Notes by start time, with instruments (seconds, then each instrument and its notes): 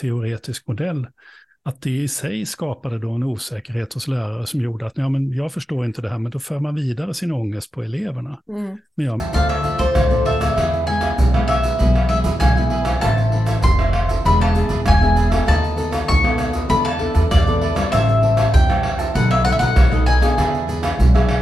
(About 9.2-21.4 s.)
Already playing: nylon-string guitar E3, mandolin G5, cavaquinho A5
9.20 cavaquinho C5 E5
9.33 upright bass D2, nylon-string guitar D3 A3 C4 F4, cavaquinho F4 A4 C5 D5, mandolin F5, pandeiro, shaker, surdo
9.49 mandolin E5, pandeiro, tamborim, shaker
9.63 nylon-string guitar A3 C4 F4, cavaquinho F4 A4 C5 D5, pandeiro, shaker, surdo
9.79 upright bass D2, cavaquinho F4 A4 C5 D5, mandolin C5, pandeiro, shaker, surdo
9.94 upright bass D2, nylon-string guitar A2, pandeiro, tamborim, shaker, surdo
10.10 nylon-string guitar A3 C4 F4, cavaquinho A4 C5 D5, pandeiro, shaker
10.25 cavaquinho F4 A4 C5 D5, mandolin E5, pandeiro
10.40 nylon-string guitar G#3 B3 E4, cavaquinho A4 C5 D5, pandeiro, tamborim, shaker, surdo
10.56 upright bass E2, nylon-string guitar E3, cavaquinho E4 G#4 B4 E5, pandeiro, tamborim, shaker, surdo
10.73 pandeiro, shaker
10.86 nylon-string guitar G#3 B3 E4, cavaquinho E4 G#4 B4 E5, mandolin G#5, pandeiro
11.01 cavaquinho E4 G#4 B4 E5, pandeiro, tamborim, shaker, surdo
11.18 upright bass B1, nylon-string guitar B2, pandeiro, shaker, surdo
11.34 nylon-string guitar G#3 B3 E4, cavaquinho G#4 B4 E5, pandeiro, tamborim, shaker
11.48 mandolin E5, pandeiro, tamborim
11.62 cavaquinho G#4 B4 E5, pandeiro, shaker, surdo
11.78 upright bass B1, nylon-string guitar E3 G#3 B3 E4, cavaquinho E4 G#4 B4 E5, pandeiro, shaker, surdo
11.96 pandeiro, tamborim, shaker
12.09 nylon-string guitar G#3 B3 E4, cavaquinho E4 G#4 B4 E5, mandolin E5, pandeiro
12.24 upright bass E2, cavaquinho E4 G#4 B4 E5, pandeiro, shaker, surdo
12.40 upright bass B1, nylon-string guitar B2, mandolin G#5, pandeiro, tamborim, shaker, surdo
12.57 nylon-string guitar G#3 B3 E4, cavaquinho G#4 B4 E5, pandeiro, shaker
12.70 cavaquinho E4 G#4 B4 E5, pandeiro
12.85 nylon-string guitar E3 C4 E4, cavaquinho G#4 B4 E5, pandeiro, tamborim, shaker, surdo
13.01 upright bass A1, nylon-string guitar A2, cavaquinho E4 A4 C5 E5, mandolin A5, pandeiro, tamborim, shaker, surdo
13.18 pandeiro, shaker
13.32 nylon-string guitar E3 C4 E4, cavaquinho E4 A4 C5 E5, pandeiro
13.46 cavaquinho E4 A4 C5 E5, pandeiro, tamborim, shaker, surdo
13.62 upright bass F1, nylon-string guitar E3, mandolin C6, pandeiro, shaker, surdo
13.79 nylon-string guitar E3 C4 E4, cavaquinho A4 C5 E5, pandeiro, tamborim, shaker
13.93 pandeiro, tamborim
14.08 cavaquinho A4 C5 E5, pandeiro, shaker, surdo
14.25 upright bass E1, nylon-string guitar E3 B3 D4 G#4, cavaquinho D4 G#4 B4 E5, mandolin B5, pandeiro, shaker, surdo
14.41 mandolin A5, pandeiro, tamborim, shaker
14.55 nylon-string guitar B3 D4 G#4, cavaquinho D4 G#4 B4 E5, pandeiro, shaker
14.69 upright bass E1, cavaquinho D4 G#4 B4 E5, pandeiro, shaker, surdo
14.86 upright bass E1, nylon-string guitar B2, mandolin G#5, pandeiro, tamborim, shaker, surdo
15.01 nylon-string guitar B3 D4 G#4, cavaquinho G#4 B4 E5, pandeiro, shaker
15.16 cavaquinho D4 G#4 B4 E5, pandeiro, shaker
15.30 nylon-string guitar B3 F#4 A4, cavaquinho G#4 B4 E5, pandeiro, tamborim, shaker, surdo
15.46 upright bass D#2, nylon-string guitar D#3, cavaquinho D#4 A4 B4 D#5, mandolin A5, pandeiro, tamborim, shaker, surdo
15.64 pandeiro, shaker
15.76 nylon-string guitar B3 F#4 A4, cavaquinho D#4 A4 B4 D#5, pandeiro, shaker
15.91 cavaquinho D#4 A4 B4 D#5, pandeiro, tamborim, shaker, surdo
16.08 upright bass D#2, nylon-string guitar D#3, mandolin C#6, pandeiro, shaker, surdo
16.24 nylon-string guitar B3 F#4 A4, cavaquinho A4 B4 D#5, pandeiro, tamborim, shaker
16.38 pandeiro, tamborim, shaker
16.53 cavaquinho A4 B4 D#5, pandeiro, shaker, surdo
16.69 upright bass E2, nylon-string guitar E3 B3 D4 A4, cavaquinho E4 A4 B4 D5, mandolin B5, pandeiro, shaker, surdo
16.85 mandolin A5, pandeiro, tamborim, shaker
16.99 nylon-string guitar B3 D4 A4, cavaquinho E4 A4 B4 D5, pandeiro, surdo
17.15 upright bass E2, cavaquinho E4 A4 B4 D5, pandeiro, shaker, surdo
17.31 upright bass E2, nylon-string guitar B2, mandolin D5, pandeiro, tamborim, shaker, surdo
17.46 nylon-string guitar B3 D4 A4, cavaquinho A4 B4 D5, pandeiro, shaker
17.61 cavaquinho E4 A4 B4 D5, pandeiro
17.75 nylon-string guitar G3 C4 E4, cavaquinho A4 B4 D5, pandeiro, tamborim, shaker, surdo
17.92 upright bass A1, nylon-string guitar A2, cavaquinho G4 C5 E5 A5, mandolin E5, pandeiro, tamborim, shaker, surdo
18.09 pandeiro, shaker
18.21 nylon-string guitar G3 C4 E4, cavaquinho G4 C5 E5 A5, pandeiro
18.37 cavaquinho G4 C5 E5 A5, pandeiro, tamborim, shaker, surdo
18.52 upright bass E2, nylon-string guitar E3, mandolin G5, pandeiro, shaker, surdo
18.68 nylon-string guitar G3 C4 E4, cavaquinho C5 E5 A5, pandeiro, tamborim, shaker
18.83 pandeiro, tamborim
18.98 cavaquinho C5 E5 A5, pandeiro, shaker, surdo
19.14 upright bass B1, nylon-string guitar B2 F#3 A3 D#4, cavaquinho D#4 A4 B4 D#5, mandolin F#5, pandeiro, shaker, surdo
19.31 mandolin E5, pandeiro, tamborim, shaker
19.44 nylon-string guitar F#3 A3 D#4, cavaquinho D#4 A4 B4 D#5, mandolin F#5, pandeiro
19.52 mandolin E5
19.59 upright bass B1, cavaquinho D#4 A4 B4 D#5, mandolin F#5, pandeiro, shaker, surdo
19.76 upright bass B1, nylon-string guitar F#2, pandeiro, tamborim, shaker, surdo
19.91 nylon-string guitar F#3 A3 D#4, cavaquinho A4 B4 D#5, pandeiro, shaker
20.06 cavaquinho D#4 A4 B4 D#5, mandolin G#5, pandeiro
20.21 nylon-string guitar B3 D4 G#4, cavaquinho A4 B4 D#5, pandeiro, tamborim, shaker, surdo
20.37 upright bass E2, nylon-string guitar E3, cavaquinho D4 G#4 B4 E5, pandeiro, tamborim, shaker, surdo
20.55 pandeiro, shaker
20.67 nylon-string guitar B3 D4 G#4, cavaquinho D4 G#4 B4 E5, pandeiro, shaker
20.83 cavaquinho D4 G#4 B4 E5, pandeiro, tamborim, shaker, surdo
20.99 upright bass B1, nylon-string guitar B2, pandeiro, shaker, surdo
21.14 nylon-string guitar B3 D4 G#4, cavaquinho G#4 B4 E5, pandeiro, tamborim, shaker
21.29 pandeiro, tamborim